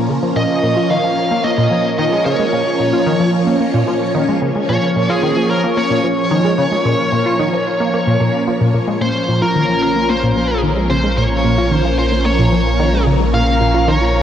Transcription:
0.00 8.97 F3 medium
0.00 8.97 A#3 medium
0.00 8.97 C#4 medium
0.00 0.33 A#4 medium
0.09 0.18 C#3 medium
0.23 0.32 F3 medium
0.36 0.45 A#2 medium
0.36 8.97 C#5 medium
0.36 0.92 D#5 loud
0.63 0.76 A#2 medium
0.77 0.86 F4 medium
0.90 0.99 D#3 medium
0.90 1.46 F5 loud
1.04 1.09 F3 medium
1.31 1.40 A#3 medium
1.44 1.50 A#3 medium
1.44 1.97 D#5 medium
1.58 1.67 A#2 loud
1.71 1.80 F3 medium
1.98 2.07 D#3 loud
1.98 2.25 D#5 medium
2.12 2.21 G#3 medium
2.25 2.34 C#3 medium
2.25 3.30 C#5 medium
2.39 2.45 G#3 medium
2.53 2.62 A#2 medium
2.80 2.93 A#2 medium
2.93 3.02 F4 medium
3.07 3.16 D#3 loud
3.20 3.26 F3 medium
3.47 3.56 A#3 medium
3.61 3.66 A#3 medium
3.74 3.83 A#2 loud
3.88 3.97 F3 medium
4.15 4.24 D#3 loud
4.28 4.37 G#3 medium
4.42 4.51 C#3 medium
4.56 4.61 G#3 medium
4.69 4.78 A#2 medium
4.69 5.11 C#5 loud
4.96 5.09 A#2 medium
5.10 5.18 F4 medium
5.10 5.50 G#4 medium
5.23 5.32 D#3 loud
5.37 5.42 F3 medium
5.50 5.78 A#4 medium
5.64 5.73 A#3 medium
5.77 5.82 A#3 medium
5.77 8.43 C#5 medium
5.90 5.99 A#2 loud
6.04 6.13 F3 medium
6.31 6.40 D#3 loud
6.44 6.53 G#3 medium
6.58 6.67 C#3 loud
6.72 6.77 G#3 medium
6.85 6.94 A#2 medium
7.12 7.25 A#2 medium
7.26 7.35 F4 medium
7.39 7.48 D#3 loud
7.53 7.58 F3 medium
7.80 7.89 A#3 medium
7.94 7.99 A#3 medium
8.07 8.16 A#2 loud
8.20 8.29 A#2 medium
8.47 8.53 F3 medium
8.61 8.73 A#2 medium
8.74 8.80 A#2 medium
8.88 8.97 G#3 medium
9.01 14.22 A#1 medium
9.01 9.10 A#2 medium
9.01 14.22 F3 medium
9.01 14.22 A#3 medium
9.01 14.22 C#4 medium
9.01 14.22 A#4 medium
9.01 9.39 C5 loud
9.29 9.41 A#2 medium
9.42 9.51 F4 medium
9.42 9.81 A#4 loud
9.56 9.64 D#3 loud
9.69 9.74 F3 medium
9.82 10.10 A#4 medium
9.96 10.05 A#3 medium
10.09 10.15 A#3 medium
10.09 10.60 C5 medium
10.23 10.32 A#2 loud
10.37 10.45 F3 medium
10.63 10.72 D#3 loud
10.77 10.86 G#3 medium
10.90 10.99 C#3 medium
10.90 11.17 C5 medium
11.04 11.09 G#3 medium
11.18 11.26 A#2 medium
11.18 11.75 C#5 loud
11.44 11.57 A#2 medium
11.58 11.67 F4 medium
11.71 11.80 D#3 loud
11.71 11.98 C5 loud
11.85 11.90 F3 medium
11.99 12.25 C5 medium
12.12 12.21 A#3 medium
12.26 12.31 A#3 medium
12.26 13.03 C#5 medium
12.39 12.48 A#2 loud
12.52 12.61 F3 medium
12.80 12.89 D#3 loud
12.93 13.02 G#3 medium
13.07 13.16 C#3 loud
13.20 13.25 G#3 medium
13.34 13.43 A#2 medium
13.34 13.90 F5 loud
13.61 13.74 A#2 medium
13.74 13.83 F4 medium
13.88 13.97 D#3 loud
13.88 14.22 C#5 loud
14.01 14.07 F3 medium

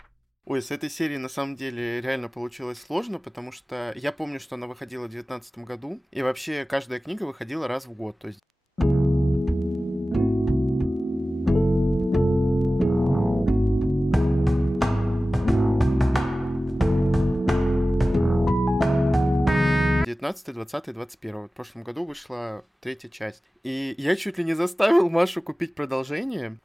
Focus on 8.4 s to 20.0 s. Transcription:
8.78 9.31 C#2 loud
8.78 10.10 F#3 medium
8.78 10.11 B3 medium
8.78 10.12 E4 medium
8.83 10.13 G#4 medium
9.34 muted upright bass stroke soft
9.47 10.11 D#2 medium
10.12 10.46 G#1 medium
10.12 11.43 A3 medium
10.12 10.21 B3 medium
10.12 11.45 E4 medium
10.16 11.48 C4 medium
10.16 11.46 F#4 medium
10.47 10.79 C2 medium
10.80 11.44 E2 medium
11.46 11.98 F#1 medium
11.46 12.13 F#3 medium
11.46 12.14 B3 medium
11.46 12.14 E4 medium
11.46 11.56 G#4 medium
11.55 12.13 A4 medium
12.01 muted upright bass stroke soft
12.12 12.78 F1 medium
12.12 12.80 G3 medium
12.12 12.80 C4 medium
12.12 12.81 F4 medium
12.12 12.81 A4 medium
12.79 13.14 E1 medium
12.79 13.47 F#3 medium
12.79 13.47 B3 medium
12.79 13.47 E4 medium
12.79 13.48 G#4 medium
13.14 13.46 A1 medium
13.46 13.79 G#1 medium
13.46 14.13 A3 medium
13.46 14.14 C4 medium
13.46 14.14 D#4 medium
13.46 14.15 F#4 medium
13.81 14.13 F#1 medium
14.11 14.65 C#2 medium
14.11 15.43 F#3 medium
14.11 15.44 B3 medium
14.11 15.45 E4 medium
14.11 cajon bass medium
14.16 15.46 G#4 medium
14.47 cajon bass medium
14.67 muted upright bass stroke soft
14.67 cajon slap soft
14.81 15.44 G#1 medium
14.81 cajon slap loud
15.34 cajon bass medium
15.34 cajon slap soft
15.45 15.79 G#1 medium
15.45 16.77 A3 medium
15.45 16.78 C4 medium
15.45 16.78 E4 medium
15.45 cajon bass medium
15.50 16.79 F#4 medium
15.81 16.12 C2 medium
15.81 cajon bass medium
16.01 cajon bass medium
16.14 16.77 F1 medium
16.14 cajon slap loud
16.67 cajon slap soft
16.69 cajon slap soft
16.80 17.31 F#1 medium
16.80 17.47 F#3 medium
16.80 17.47 B3 medium
16.80 17.48 E4 medium
16.80 17.47 A4 medium
16.80 cajon bass loud
17.02 cajon slap soft
17.14 cajon bass medium
17.34 muted upright bass stroke soft
17.34 cajon slap soft
17.46 18.11 F1 medium
17.46 18.13 G3 medium
17.46 18.14 C4 medium
17.46 18.14 F4 medium
17.46 18.15 A4 medium
17.46 cajon slap loud
18.00 cajon bass medium
18.00 cajon slap soft
18.12 18.46 E1 medium
18.12 18.78 F#3 medium
18.12 18.79 B3 medium
18.12 18.80 E4 medium
18.12 18.81 G#4 medium
18.12 cajon slap soft
18.47 18.79 B1 medium
18.47 18.66 B5 medium
18.67 18.80 G#5 medium
18.67 cajon slap soft
18.79 19.44 C#2 medium
18.79 19.45 F#3 medium
18.79 19.46 B3 medium
18.79 19.48 E4 medium
18.79 19.48 G#4 medium
18.79 19.12 E5 medium
18.79 cajon slap loud
19.14 19.45 F#5 medium
19.14 cajon bass medium
19.33 cajon slap soft
19.35 cajon slap soft
19.46 20.05 C#2 medium
19.46 20.05 F#3 medium
19.46 20.05 B3 medium
19.46 19.55 D#4 soft
19.46 20.03 D#4 loud
19.46 20.05 G#4 medium
19.46 cajon bass loud
19.54 20.05 E3 medium
20.01 cajon slap soft

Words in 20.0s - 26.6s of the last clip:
19, 20, 21. Вот в прошлом году вышла третья часть. И я чуть ли не заставил Машу купить продолжение.